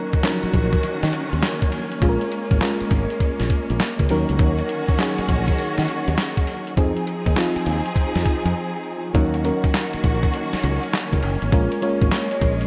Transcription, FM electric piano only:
0.00 0.14 F#3 medium
0.00 0.14 C#4 medium
0.00 0.14 D#4 medium
0.00 0.14 A#4 medium
0.24 0.32 F3 medium
0.24 1.14 C#4 medium
0.24 1.14 D#4 medium
0.24 1.14 A#4 loud
0.30 1.17 F#3 medium
2.02 2.51 G#3 medium
2.02 2.51 C#4 medium
2.02 2.51 F4 medium
2.02 2.11 G#4 medium
2.09 2.55 A#4 loud
2.61 3.51 G#3 medium
2.61 3.51 C#4 medium
2.61 3.52 F4 medium
2.61 3.52 A#4 loud
4.10 4.85 F#3 medium
4.10 4.85 C#4 medium
4.10 4.85 D#4 medium
4.10 4.86 A#4 loud
4.99 5.89 F#3 medium
4.99 5.89 C#4 medium
4.99 5.89 D#4 medium
4.99 5.90 G#4 loud
6.78 7.27 F3 medium
6.78 7.27 C4 medium
6.78 7.27 D#4 medium
6.78 7.27 G#4 loud
7.37 8.27 F3 medium
7.37 8.27 C4 medium
7.37 8.27 D#4 medium
7.37 8.27 F4 loud
9.14 9.39 F#3 medium
9.14 9.39 C#4 medium
9.14 9.40 D#4 medium
9.14 9.40 A#4 medium
9.44 10.34 F#3 medium
9.44 10.35 C#4 medium
9.44 10.35 D#4 medium
9.44 10.35 A#4 medium
11.52 11.77 G#3 medium
11.52 11.77 C#4 medium
11.52 11.77 F4 medium
11.52 11.78 A#4 medium
11.82 12.67 G#3 medium
11.82 12.67 C#4 medium
11.82 12.67 F4 medium
11.82 12.67 C#5 medium

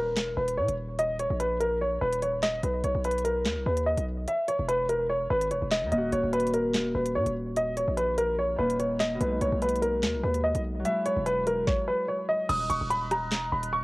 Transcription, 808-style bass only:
0.00 0.18 D#1 loud
0.17 0.29 E1 loud
0.27 0.37 D#1 loud
0.37 0.59 D#1 loud
0.58 0.68 A#2 loud
0.69 1.28 D#1 loud
1.30 1.99 A#1 loud
2.02 2.61 D#1 loud
2.63 2.83 B1 loud
2.84 2.94 B1 loud
2.95 3.47 B1 loud
3.45 3.58 D#2 loud
3.56 3.65 B1 loud
3.66 3.96 D#2 loud
3.97 4.26 B1 loud
4.59 5.27 E1 loud
5.30 5.52 G#1 loud
5.51 5.61 D#1 medium
5.62 5.84 E1 loud
5.82 5.92 E2 loud
5.92 6.12 D#1 loud
6.13 6.23 D#1 loud
6.24 6.76 D#1 loud
6.74 6.87 E1 loud
6.85 6.94 D#1 loud
6.95 7.17 D#1 loud
7.15 7.26 A#2 loud
7.26 7.85 D#1 loud
7.88 8.56 A#1 loud
8.59 9.18 D#1 loud
9.21 9.40 B1 loud
9.41 9.52 B1 loud
9.52 10.05 B1 loud
10.03 10.15 D#2 loud
10.14 10.23 B1 loud
10.24 10.54 D#2 loud
10.55 10.84 B1 loud
11.16 11.65 E1 loud
12.49 12.69 D#1 loud
12.70 12.80 D#1 loud
12.81 13.33 D#1 loud
13.32 13.44 E1 loud
13.43 13.52 D#1 loud
13.52 13.84 D#1 loud

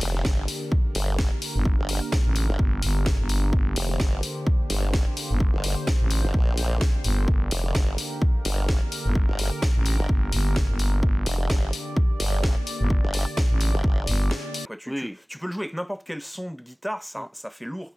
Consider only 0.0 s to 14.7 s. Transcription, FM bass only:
1.55 1.77 G1 loud
2.26 2.47 A1 loud
2.59 2.81 G1 loud
2.83 3.17 G1 loud
3.20 3.51 G1 medium
3.53 3.75 G1 loud
5.30 5.52 G1 loud
6.01 6.22 A1 loud
7.04 7.26 G1 loud
7.28 7.50 G1 medium
9.05 9.27 G1 loud
9.76 9.97 A1 loud
10.09 10.31 G1 loud
10.32 10.67 G1 loud
10.70 11.01 G1 medium
11.03 11.25 G1 loud
12.80 13.02 G1 loud
13.51 13.72 A1 loud
14.07 14.31 G1 loud

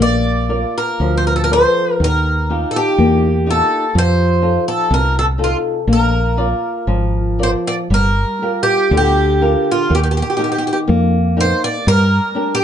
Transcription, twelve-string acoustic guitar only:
0.02 0.77 D5 medium
0.78 1.16 A#4 medium
1.17 1.25 C5 medium
1.27 1.34 A#4 medium
1.36 1.43 A4 medium
1.44 1.52 A#4 medium
1.53 2.03 C5 medium
2.04 2.71 A#4 medium
2.71 2.76 A4 medium
2.76 3.50 G4 medium
3.50 3.97 A4 medium
3.98 4.64 C5 medium
4.68 4.92 A4 medium
4.94 5.15 A#4 medium
5.19 5.25 A4 medium
5.44 5.56 F4 medium
5.93 7.37 A#4 medium
7.43 7.50 C5 medium
7.67 7.74 D5 medium
7.94 8.62 A#4 medium
8.63 8.95 G4 medium
8.97 9.70 G4 medium
9.71 9.93 F4 medium
9.95 9.99 G4 medium
10.03 10.07 G4 medium
10.11 10.14 G4 soft
10.17 10.21 G4 soft
10.22 10.27 G4 medium
10.30 10.35 G4 soft
10.37 10.42 G4 soft
10.44 10.49 G4 soft
10.52 10.56 G4 medium
10.58 10.63 G4 soft
10.67 10.72 G4 soft
10.73 10.78 G4 soft
11.40 11.63 C5 medium
11.64 11.88 D5 medium
11.88 12.54 A#4 loud
12.55 12.63 G4 medium

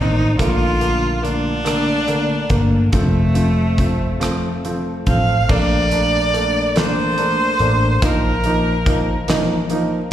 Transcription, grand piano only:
0.00 0.22 D#3 medium
0.00 0.22 A#3 medium
0.00 0.22 C4 medium
0.38 0.64 D3 medium
0.38 0.65 A3 medium
0.38 0.65 A#3 medium
0.80 1.07 D3 medium
0.80 1.07 A3 medium
0.80 1.07 A#3 medium
1.22 1.48 D3 medium
1.22 1.49 A3 medium
1.22 1.49 A#3 medium
1.65 1.91 D3 medium
1.65 1.91 A3 medium
1.65 1.91 A#3 medium
2.07 2.34 D3 medium
2.07 2.34 A3 medium
2.07 2.34 A#3 medium
2.49 2.76 D3 medium
2.49 2.76 A3 medium
2.49 2.76 A#3 medium
2.92 3.19 F3 medium
2.92 3.19 A3 medium
2.92 3.19 C4 medium
3.34 3.61 F3 medium
3.34 3.61 A3 medium
3.34 3.62 C4 medium
3.78 4.05 F3 medium
3.78 4.05 A3 medium
3.78 4.05 C4 medium
4.20 4.47 F3 medium
4.20 4.47 A3 medium
4.20 4.47 C4 medium
4.64 4.91 F3 medium
4.64 4.91 A3 medium
4.64 4.91 C4 medium
5.07 5.33 F3 medium
5.07 5.33 A3 medium
5.07 5.33 C4 medium
5.49 5.75 A3 medium
5.49 5.75 A#3 medium
5.49 5.75 D4 medium
5.91 6.17 A3 medium
5.91 6.17 A#3 medium
5.91 6.18 D4 medium
6.34 6.59 A3 medium
6.34 6.60 A#3 medium
6.34 6.60 D4 medium
6.76 7.02 A3 medium
6.76 7.02 A#3 medium
6.76 7.02 D4 loud
7.18 7.44 A3 medium
7.18 7.44 A#3 medium
7.18 7.44 D4 medium
7.60 7.86 A3 medium
7.60 7.86 A#3 medium
7.60 7.86 D4 medium
8.02 8.28 F3 medium
8.02 8.28 A#3 medium
8.02 8.28 D#4 loud
8.45 8.71 F3 medium
8.45 8.71 A#3 medium
8.45 8.71 D#4 medium
8.86 9.12 F3 medium
8.86 9.12 A#3 medium
8.86 9.12 D#4 medium
9.28 9.54 F3 medium
9.28 9.54 A#3 medium
9.28 9.54 D#4 loud
9.70 9.96 F3 medium
9.70 9.96 A#3 medium
9.70 9.96 D#4 medium

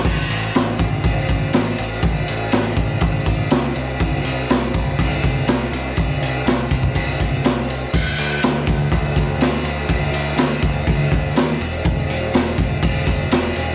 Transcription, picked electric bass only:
0.04 0.25 A1 loud
0.29 0.49 A1 loud
0.55 0.75 A1 loud
0.79 0.99 A1 medium
1.04 1.24 A1 loud
1.29 1.49 A1 medium
1.53 1.74 A1 loud
1.79 1.99 A1 loud
2.03 2.23 A1 loud
2.29 2.49 A1 medium
2.53 2.73 A1 medium
2.77 2.98 A1 medium
3.02 3.22 A1 loud
3.26 3.47 A1 loud
3.51 3.71 C#2 loud
3.76 3.96 C2 loud
4.00 4.21 C2 loud
4.24 4.45 C2 loud
4.50 4.70 C2 loud
4.74 4.95 C2 loud
4.99 5.19 C2 loud
5.24 5.44 C2 loud
5.47 5.68 C2 loud
5.71 5.92 C2 loud
5.97 6.18 C2 medium
6.21 6.42 C2 medium
6.46 6.66 C2 loud
6.71 6.91 C2 medium
6.95 7.16 C2 loud
7.20 7.40 C2 loud
7.44 7.85 C2 loud
7.93 8.14 D2 loud
8.18 8.39 D2 loud
8.44 8.64 D2 loud
8.67 8.88 D2 medium
8.92 9.12 D2 loud
9.15 9.36 D2 medium
9.38 9.60 D2 medium
9.63 9.84 D2 medium
9.89 10.10 D2 loud
10.11 10.33 D2 medium
10.37 10.58 D2 medium
10.63 10.83 D2 medium
10.87 11.08 D2 loud
11.12 11.32 D2 medium
11.35 11.56 D#2 loud
11.60 11.81 E1 loud
11.85 12.05 E1 loud
12.09 12.30 E1 loud
12.33 12.54 E1 loud
12.58 12.79 E1 medium
12.83 13.03 E1 loud
13.07 13.27 E1 medium
13.31 13.51 E1 loud
13.56 13.74 E1 loud

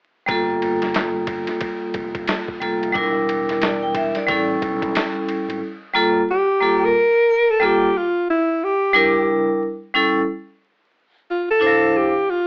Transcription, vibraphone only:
0.26 2.57 G3 medium
0.26 2.57 A#3 medium
0.26 2.58 F4 medium
0.31 2.59 A4 medium
2.60 2.92 G3 medium
2.60 2.95 A#3 soft
2.60 2.95 F4 soft
2.60 2.96 A4 medium
2.93 4.25 G3 medium
2.93 4.25 D4 medium
2.93 4.26 E4 medium
2.98 4.27 A#4 medium
3.62 3.81 D5 medium
3.83 3.95 G5 medium
3.96 4.15 E5 medium
4.16 4.48 D5 medium
4.27 5.58 G3 medium
4.27 5.59 C#4 medium
4.27 5.60 E4 medium
4.31 5.61 A4 medium
5.93 6.20 G3 medium
5.93 6.20 A#3 medium
5.93 6.21 F4 medium
5.93 6.21 A4 medium
6.60 6.87 G3 medium
6.60 6.87 A#3 medium
6.60 6.88 F4 medium
6.60 6.88 A4 medium
7.60 7.86 G3 medium
7.60 7.87 A#3 medium
7.60 7.87 F4 medium
7.60 7.88 A4 medium
8.93 9.61 G3 medium
8.93 9.61 D4 medium
8.93 9.62 E4 medium
8.93 9.62 A#4 medium
9.94 10.20 G3 medium
9.94 10.20 C#4 medium
9.94 10.21 E4 medium
9.94 10.21 A4 medium
11.60 12.11 D4 medium
11.60 11.61 E4 soft
11.60 12.11 E4 medium
11.60 12.12 C5 medium
11.66 12.14 F3 medium

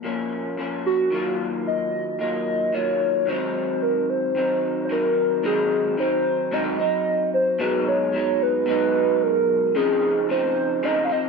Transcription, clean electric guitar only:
0.03 0.56 A#2 medium
0.03 0.58 F3 medium
0.03 0.59 A#3 medium
0.03 0.59 C#4 medium
0.57 1.10 A#2 medium
0.57 1.12 F3 medium
0.57 1.13 A#3 medium
0.57 1.13 C#4 medium
1.11 2.18 D#3 medium
1.11 2.20 F#3 medium
1.11 2.20 A#3 medium
1.15 2.20 F4 medium
2.19 2.72 D#3 medium
2.19 2.73 F#3 medium
2.19 2.73 A#3 medium
2.19 2.74 F4 medium
2.73 3.27 D#3 medium
2.73 3.28 F#3 medium
2.73 3.28 A#3 medium
2.73 3.29 F4 medium
3.26 4.35 G#2 medium
3.26 4.34 D#3 medium
3.26 4.36 F#3 medium
3.26 4.37 C4 medium
3.30 4.38 D#4 medium
4.35 4.89 D#3 medium
4.35 4.90 F#3 medium
4.35 4.91 C4 medium
4.35 4.92 D#4 medium
4.89 5.43 D#3 medium
4.89 5.44 F#3 medium
4.89 5.45 C4 medium
4.89 5.45 D#4 medium
5.43 5.97 G#2 medium
5.43 5.97 D#3 medium
5.43 5.98 F#3 medium
5.43 5.98 C4 medium
5.43 6.00 D#4 medium
5.97 6.51 D#3 medium
5.97 6.52 F#3 medium
5.97 6.51 C4 medium
5.97 6.53 D#4 medium
6.51 6.78 G#2 medium
6.51 6.79 D#3 medium
6.51 6.79 F#3 medium
6.51 6.78 C4 medium
6.51 6.77 D#4 medium
6.78 7.59 F#3 soft
6.78 7.60 C4 medium
6.78 7.61 D#4 medium
7.59 8.11 B2 medium
7.59 8.12 F#3 medium
7.59 8.14 G#3 medium
7.59 8.15 D#4 medium
8.12 8.65 B2 medium
8.12 8.66 F#3 medium
8.12 8.69 G#3 medium
8.12 8.70 D#4 medium
8.66 9.74 B2 medium
8.66 9.75 F#3 medium
8.66 9.76 G#3 medium
8.70 9.76 D#4 loud
9.75 10.28 C#3 medium
9.75 10.29 F3 medium
9.75 10.30 C4 loud
9.75 10.32 D#4 medium
10.29 10.82 C#3 medium
10.29 10.82 F3 medium
10.29 10.83 C4 medium
10.29 10.84 D#4 medium
10.83 11.10 C#3 medium
10.83 11.10 F3 medium
10.83 11.10 C4 loud
10.83 11.08 D#4 loud
11.10 11.29 F3 soft
11.10 11.29 C4 medium
11.10 11.29 D#4 medium

